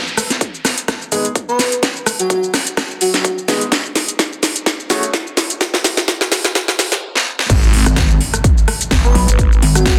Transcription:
0.07 shaker
0.17 cross-stick, open hi-hat, shaker
0.30 snare, closed hi-hat, shaker
0.41 kick, closed hi-hat, shaker
0.55 shaker
0.65 cross-stick, snare, open hi-hat, shaker
0.78 closed hi-hat, shaker
0.88 kick, cross-stick, snare, closed hi-hat, shaker
1.02 shaker
1.12 G#3 B3 D#4 G#4, open hi-hat, shaker
1.25 closed hi-hat, shaker
1.36 kick, closed hi-hat, shaker
1.48 B4, shaker
1.59 snare, open hi-hat, shaker
1.72 closed hi-hat, shaker
1.83 kick, snare, closed hi-hat, shaker
1.96 shaker
2.06 cross-stick, open hi-hat, shaker
2.19 F#4, closed hi-hat, shaker
2.30 F#4, kick, closed hi-hat, shaker
2.44 shaker
2.54 cross-stick, snare, open hi-hat, shaker
2.67 closed hi-hat, shaker
2.77 kick, cross-stick, snare, closed hi-hat, shaker
2.91 shaker
3.01 F#4, open hi-hat, shaker
3.14 F#4, snare, closed hi-hat, shaker
3.25 kick, closed hi-hat, shaker
3.38 shaker
3.48 G#3 B3 D#4 G#4, snare, open hi-hat, shaker
3.61 closed hi-hat, shaker
3.72 kick, snare, closed hi-hat, shaker
3.85 shaker
3.96 snare, open hi-hat, shaker
4.08 closed hi-hat, shaker
4.19 kick, snare, closed hi-hat, shaker
4.33 shaker
4.43 snare, open hi-hat, shaker
4.56 closed hi-hat, shaker
4.66 kick, snare, closed hi-hat, shaker
4.80 shaker
4.90 A3 C#4 F#4 G#4, snare, open hi-hat, shaker
5.03 closed hi-hat, shaker
5.14 kick, snare, closed hi-hat, shaker
5.27 shaker
5.37 snare, open hi-hat, shaker
5.50 closed hi-hat, shaker
5.61 kick, snare, closed hi-hat, shaker
5.74 snare, shaker
5.84 snare, open hi-hat, shaker
5.97 snare, closed hi-hat, shaker
6.08 kick, snare, closed hi-hat, shaker
6.21 snare, shaker
6.32 snare, open hi-hat, shaker
6.45 snare, closed hi-hat, shaker
6.55 kick, snare, closed hi-hat, shaker
6.68 snare, closed hi-hat, shaker
6.79 snare, open hi-hat, shaker
6.92 snare, closed hi-hat, shaker
7.15 snare
7.39 snare
7.50 G#1, kick, closed hi-hat, crash, impact, shaker
7.63 shaker
7.73 open hi-hat
7.86 G#1, cross-stick, closed hi-hat, shaker
7.96 kick, snare, closed hi-hat, shaker
8.10 shaker
8.21 open hi-hat
8.34 cross-stick, closed hi-hat, shaker
8.44 kick, closed hi-hat, shaker
8.58 shaker
8.68 cross-stick, open hi-hat
8.81 closed hi-hat, shaker
8.91 G#1, kick, snare, closed hi-hat, shaker
9.04 B4, shaker
9.15 B1, open hi-hat
9.28 G#1, closed hi-hat, shaker
9.39 kick, closed hi-hat, shaker
9.52 shaker
9.62 G#1, open hi-hat
9.75 F#4, cross-stick, closed hi-hat, shaker
9.86 F#4, kick, snare, closed hi-hat, shaker

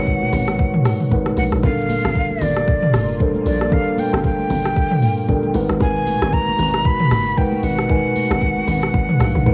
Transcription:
Already playing: G#1 A#2 B2 G#3 D#4 F#4 A#4 B4 C#5 F#5
0.06 kick, shaker
0.22 high conga, shaker
0.33 G#1, open hi-hat, low conga, shaker
0.48 cross-stick, high conga, shaker
0.58 kick, low conga, shaker
0.74 mid tom, shaker
0.85 cross-stick, open hi-hat, high conga, shaker
1.00 mid tom, shaker
1.11 G#1 G#3 D#4 A#4 B4 F#5, kick, shaker
1.25 cross-stick, high conga, shaker
1.37 A#1 F#5, open hi-hat, high conga, shaker
1.52 A#1, cross-stick, shaker
1.63 G1 A#2 G3 A#3 D4 F4 A4 A#4 F5, kick, low conga, shaker
1.78 shaker
1.89 open hi-hat, high conga, shaker
2.04 G1, cross-stick, high conga, shaker
2.15 kick, shaker
2.31 high conga, shaker
2.41 G1 D5, open hi-hat, low conga, shaker
2.56 cross-stick, high conga, shaker
2.68 kick, shaker
2.82 mid tom, shaker
2.93 F1, cross-stick, open hi-hat, high conga, shaker
3.09 shaker
3.20 G3 D4 A4 A#4 C5, kick, shaker
3.34 high conga, shaker
3.45 A#1 D5, open hi-hat, high conga, shaker
3.61 cross-stick, shaker
3.71 G3 D4 A4 A#4 F5, kick, low conga, shaker
3.87 shaker
3.98 G5, open hi-hat, high conga, shaker
4.13 G1, cross-stick, high conga, shaker
4.24 G5, kick, shaker
4.39 high conga, shaker
4.50 G1, open hi-hat, low conga, shaker
4.65 cross-stick, high conga, shaker
4.76 kick, shaker
4.91 mid tom, shaker
5.02 open hi-hat, high conga, shaker
5.18 shaker
5.28 G1 G3 D4 A4 A#4 G5, kick, shaker
5.43 high conga, shaker
5.54 G#1 A#2 B2 G#3 D#4 F#4 A#4 B4 F#5, open hi-hat, high conga, shaker
5.70 G#1, cross-stick, shaker
5.80 G#1 G#5, kick, low conga, shaker
5.96 shaker
6.07 open hi-hat, high conga, shaker
6.22 G#1, cross-stick, high conga, shaker
6.32 A#5, kick, shaker
6.48 high conga, shaker
6.59 G#1, open hi-hat, low conga, shaker
6.74 cross-stick, high conga, shaker
6.85 B5, kick, shaker
7.00 mid tom, shaker
7.11 F#1, cross-stick, open hi-hat, high conga, shaker
7.27 shaker
7.37 G#3 D#4 A#4 B4 F#5 G5, kick, shaker
7.52 high conga, shaker
7.63 G#1 B3 F#5, open hi-hat, high conga, shaker
7.79 cross-stick, shaker
7.89 G#3 D#4 A#4 B4 G#5, kick, low conga, shaker
8.05 shaker
8.16 open hi-hat, high conga, shaker
8.31 G#1, cross-stick, high conga, shaker
8.41 kick, shaker
8.57 high conga, shaker
8.67 G#1, open hi-hat, low conga, shaker
8.83 cross-stick, shaker
8.94 G#1, kick, shaker
9.09 mid tom, shaker
9.20 A#1 F5, cross-stick, open hi-hat, high conga, shaker
9.35 A#1, mid tom, shaker
9.46 G#1 G#3 D#4 A#4 B4 F#5, kick, shaker

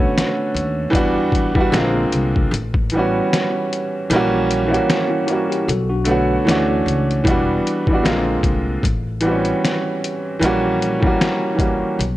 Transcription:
Already playing: D3 A3 B3 C#4 F#4
0.18 snare, closed hi-hat
0.54 D#2, closed hi-hat
0.90 E2 E3 G3 B3, kick
0.95 D4 F#4, closed hi-hat
1.32 kick, closed hi-hat
1.54 E3 G3 B3, kick
1.59 D4 F#4
1.70 A#1 D3 G#3 A#3, snare
1.74 C4 F4, closed hi-hat
2.12 C2, closed hi-hat
2.36 kick
2.51 A1, closed hi-hat
2.74 kick
2.90 E3 G3, closed hi-hat
2.95 B3 C#4 F#4
3.33 snare, closed hi-hat
3.73 closed hi-hat
4.10 A#1 E3 G3 A#3, closed hi-hat
4.14 C#4 F#4
4.51 closed hi-hat
4.66 E3 G3 A#3
4.71 C#4 F#4, closed hi-hat
4.90 snare, closed hi-hat
5.10 C#4 E4
5.26 E3 G3 A#3 F#4, closed hi-hat
5.31 C#4 F#4
5.50 E4 G4, closed hi-hat
5.68 B1 F#4 A4, closed hi-hat
5.89 D4 F#4
6.04 D3 A3 B3, closed hi-hat
6.09 F#4 C#5
6.45 D2 E3 A3 C#4, snare
6.49 D4 F#4, closed hi-hat
6.86 C#2, closed hi-hat
7.11 closed hi-hat
7.24 E1 E3 G3 B3, kick, closed hi-hat
7.28 D4 F#4
7.67 closed hi-hat
7.87 E3 G3 B3, kick
7.92 D4 F#4
8.02 A#1 D3 G#3 A#3, snare
8.06 C4 F4, closed hi-hat
8.43 C2, kick, closed hi-hat
8.83 A1, kick, closed hi-hat
9.21 E3 G3 B3, closed hi-hat
9.25 C4 F#4
9.32 C#4
9.45 closed hi-hat
9.65 snare, closed hi-hat
10.04 closed hi-hat
10.40 A#1 E3 G3 A#3, closed hi-hat
10.44 C#4 F#4
10.82 closed hi-hat
11.00 E3 G3 A#3, kick
11.05 C#4 F#4
11.21 snare, closed hi-hat
11.55 E3 G3 A#3
11.59 C#4 F#4, kick, closed hi-hat
11.99 B1, closed hi-hat

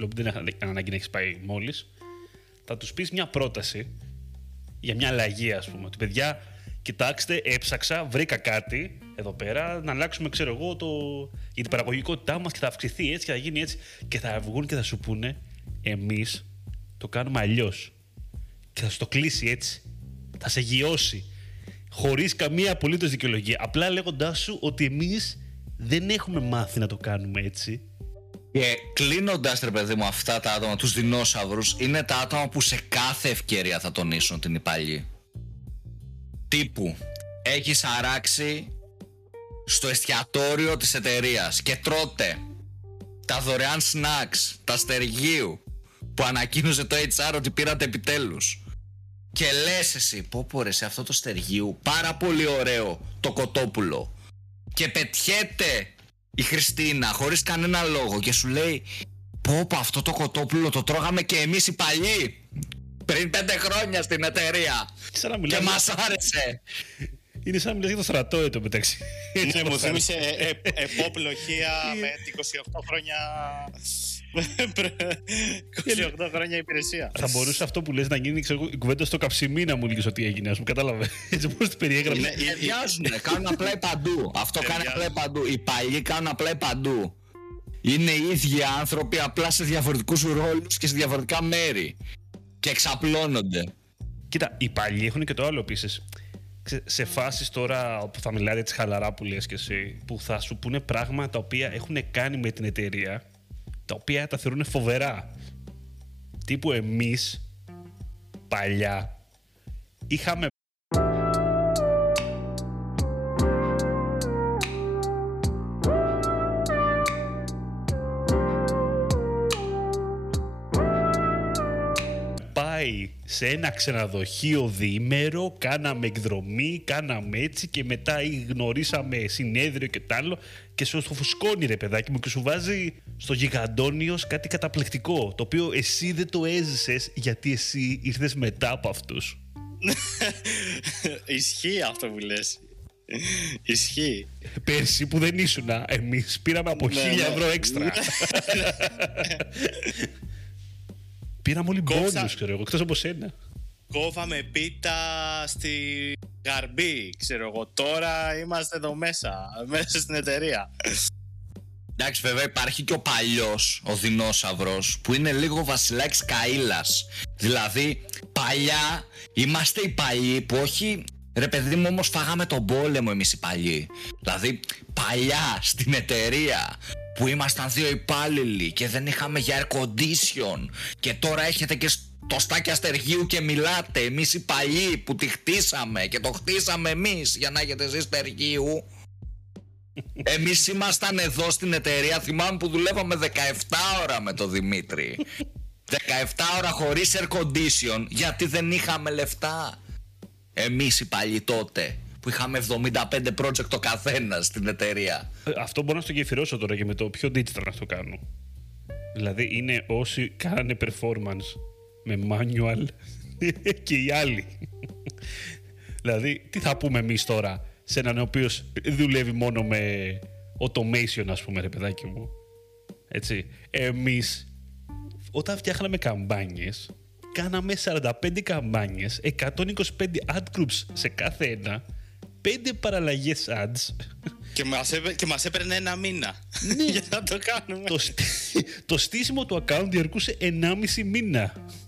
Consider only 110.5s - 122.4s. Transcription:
110.91 A1 B2 E3 A3 E5, kick, closed hi-hat
110.96 D4 G4
111.34 closed hi-hat
111.76 D5, closed hi-hat
112.16 B1, finger snap, closed hi-hat
112.58 closed hi-hat
112.98 C#2 C5, kick, closed hi-hat
113.36 C2 F3 A#3 C4, kick, closed hi-hat
113.41 D4 G4
113.79 closed hi-hat
114.21 A#4, closed hi-hat
114.56 F#4
114.61 G4, finger snap, closed hi-hat
115.03 closed hi-hat
115.43 A#1, kick, closed hi-hat
115.82 A1 B2 E3 A3, kick, closed hi-hat
115.87 D4 F4 E5
115.94 G4
116.23 closed hi-hat
116.66 D5, closed hi-hat
117.06 B1, finger snap, closed hi-hat
117.48 closed hi-hat
117.88 C#2 C5, kick, closed hi-hat
118.26 C2 E3 A#3 C4, kick, closed hi-hat
118.31 F3 D4 G4
118.68 closed hi-hat
119.11 A#4, kick, closed hi-hat
119.51 G4, finger snap, closed hi-hat
119.93 closed hi-hat
120.34 A#1, kick, closed hi-hat
120.72 A1 B2 E3 A3 D4, kick, closed hi-hat
120.76 G4 E5
121.14 closed hi-hat
121.55 D5, closed hi-hat
121.96 B1, finger snap, closed hi-hat

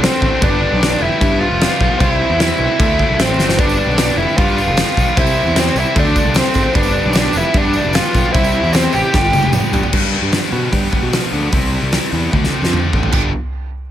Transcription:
Already playing: A4
0.00 D3 F3 A3 C4 D4 F4, snare, crash
0.20 A1 F3 A3 D4 F4, kick
0.39 G1 G2 D3 F3 G3 B3 D4 G4 B4, kick, crash
0.59 G3 B3 D4 G4
0.63 F3
0.72 B1
0.79 G2 D3 F3 G3 B3 D4 G4, snare, crash
0.98 F1 F3 G3 B3 D4 E4 G4
1.20 G2 D3 G3 B3 D4, kick, crash
1.40 G3 B3 D4 F4
1.50 F1
1.59 D3 F3 G3 B3 D4 G4, snare, crash
1.78 B1 F3 G3 B3 D4 G4, kick
1.98 C2 C3 E3 G3 C4 E4 C5, kick, crash
2.19 G3 C4 E4
2.30 E2
2.39 C3 E3 G3 C4 E4, snare, crash
2.59 B1 G3 C4 E4
2.79 D2 D3 F3 A3 D4 F4 A4, kick, crash
2.99 F3 A3 D4, kick
3.09 C2
3.18 A1 D3 F3 A3 C4 D4 F4, snare, crash
3.38 G1 F3 A3 D4 F4, snare
3.49 snare
3.57 G1 G2 D3 F3 G3 B3 D4 G4 B4, kick, tambourine, crash
3.69 tambourine
3.76 F3 G3 B3 D4 G4
3.87 B1
3.91 tambourine
3.97 G2 D3 F3 G3 B3 D4 G4, snare, tambourine, crash
4.16 F1 G3 B3 D4 E4 G4
4.20 F3
4.29 tambourine
4.37 G2 D3 G3 B3 D4 F4, kick, tambourine, crash
4.49 tambourine
4.57 G3 B3 D4, tambourine
4.67 F1
4.76 D3 F3 G3 B3 D4 G4, snare, tambourine, crash
4.88 tambourine
4.95 B1 F3 G3 B3 D4 G4, kick, tambourine
5.08 tambourine
5.15 C2 C3 E3 G3 C4 E4 G4 C5, kick, tambourine, crash
5.27 tambourine
5.36 G3 C4 E4 G4
5.45 E2, tambourine
5.54 C3 E3 G3 C4 E4 G4, snare, tambourine, crash
5.74 C2 G3 C4 E4 G4, tambourine
5.86 tambourine
5.95 D2 D3 F3 A3 D4 F4 A4, kick, tambourine, crash
6.06 tambourine
6.14 F3 A3 D4, kick, tambourine
6.24 C2
6.33 D3 F3 A3 D4 F4, snare, tambourine, crash
6.38 C4
6.44 tambourine
6.54 G#1 F3 A3 D4 F4, kick, tambourine
6.64 tambourine
6.73 G1 G2 D3 F3 G3 B3 D4 G4 B4, kick, tambourine, crash
6.83 tambourine
6.93 F3 G3 B3 D4 G4
7.03 B1, tambourine
7.13 G2 D3 F3 G3 B3 D4 G4, snare, tambourine, crash
7.24 tambourine
7.32 F1 F3 G3 B3 D4 G4, tambourine
7.37 E4
7.43 tambourine
7.53 G2 D3 G3 B3 D4, kick, tambourine, crash
7.63 tambourine
7.73 G3 B3 D4, tambourine
7.84 F1
7.92 D3 F3 G3 B3 D4 F4 G4, snare, tambourine, crash
8.04 tambourine
8.12 B1 F3 G3 B3 D4 G4, kick, tambourine
8.24 tambourine
8.32 C2 C3 E3 G3 C4 E4 G4 C5, kick, tambourine, crash
8.44 tambourine
8.52 G3 C4 E4 G4, tambourine
8.63 E2, tambourine
8.72 C3 E3 G3 C4 E4 G4, snare, tambourine, crash
8.84 tambourine
8.92 A1 G3 C4 E4 G4, tambourine
9.04 tambourine
9.12 G1 G2 D3 F3 G3 B3 D4 F4 G4, kick, snare
9.24 tambourine
9.32 G3 B3 D4, high tom, tambourine
9.43 F1, high tom, tambourine
9.52 D3 F3 G3 B3 D4 G4, mid tom, tambourine
9.71 G2 G3 B3 D4 G4, floor tom, tambourine
9.75 F3
9.83 floor tom, tambourine
9.91 G2 D3 G3 B3 D4, kick, crash
10.11 G3
10.22 G2
10.31 G2 D3 F3 G3 B3 D4, snare, open hi-hat
10.52 B2 B3
10.72 G2 G4, kick, open hi-hat
10.90 G3 B3 D4, kick
11.02 B2
11.10 D3 F3 G3 B3 D4, snare, open hi-hat
11.32 D2 G3 B3 D4
11.52 C2 C3 G3 C4 E4, kick, open hi-hat
11.72 G3
11.82 C2
11.92 C3 E3 G3 C4 E4, snare, open hi-hat
12.12 E2 B3
12.32 D2 D3 F3 A3 D4, kick, high tom
12.44 snare
12.52 F3 A3 C4 D4
12.62 F2, snare
12.72 D3 F3 A3 D4, mid tom
12.92 A1 F3 A3 C4 D4, kick
13.03 floor tom
13.12 G1 G2 D3 F3 G3 B3 D4 G4, kick, floor tom, crash

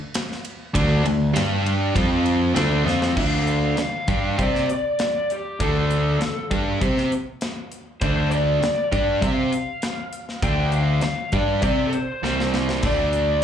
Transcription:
0.14 snare, ride
0.32 snare
0.45 ride
0.74 D2 D3 A3 D4, kick, ride
1.03 D2 D3 A3, ride
1.34 G2 G3 D4 G4, snare, ride
1.66 ride
1.95 F2 F3 C4 F4, kick, ride
2.26 ride
2.55 D2 D3 A3 D4, snare, ride
2.85 F2 F3 C4 F4, snare
3.02 snare
3.17 D2 D3 A3 D4 F5, kick, crash
3.47 closed hi-hat
3.77 F5, muted overdriven electric guitar stroke, muted picked electric bass stroke, snare, closed hi-hat
4.08 G2 G3 D4 G4, kick, closed hi-hat
4.38 C3 C4 G4 C5 D5, kick, closed hi-hat
4.55 snare
4.69 D5, closed hi-hat
4.99 snare, closed hi-hat
5.30 G4, closed hi-hat
5.60 D2 D3 A3 D4 A4, kick, closed hi-hat
5.91 closed hi-hat
6.20 muted picked electric bass stroke, muted overdriven electric guitar stroke, snare, closed hi-hat
6.51 G2 G3 D4 G4, kick, closed hi-hat
6.81 C3 C4 G4 C5, kick, closed hi-hat
6.97 snare
7.12 closed hi-hat
7.41 snare, closed hi-hat
7.72 closed hi-hat
8.01 D2 D3 A3 D4 C5, kick, closed hi-hat
8.31 D5, closed hi-hat
8.61 muted overdriven electric guitar stroke, muted picked electric bass stroke, snare, closed hi-hat
8.92 G2 G3 D4 G4 D5, kick, closed hi-hat
9.21 C3 C4 G4 C5 F5, kick, closed hi-hat
9.53 closed hi-hat
9.82 snare, closed hi-hat
10.13 closed hi-hat
10.29 snare
10.42 D2 D3 A3 D4 G5, kick, closed hi-hat
10.72 F5, closed hi-hat
11.01 muted overdriven electric guitar stroke, muted picked electric bass stroke, snare, closed hi-hat
11.32 G2 G3 D4 G4 D5, kick, closed hi-hat
11.62 C3 C4 G4 C5 D5, kick, closed hi-hat
11.86 A4
11.93 C5, closed hi-hat
12.23 C2 C3 G3 C4, snare
12.40 snare
12.54 snare
12.69 snare
12.83 D2 D3 A3 D4 D5, kick, closed hi-hat, splash
13.13 closed hi-hat

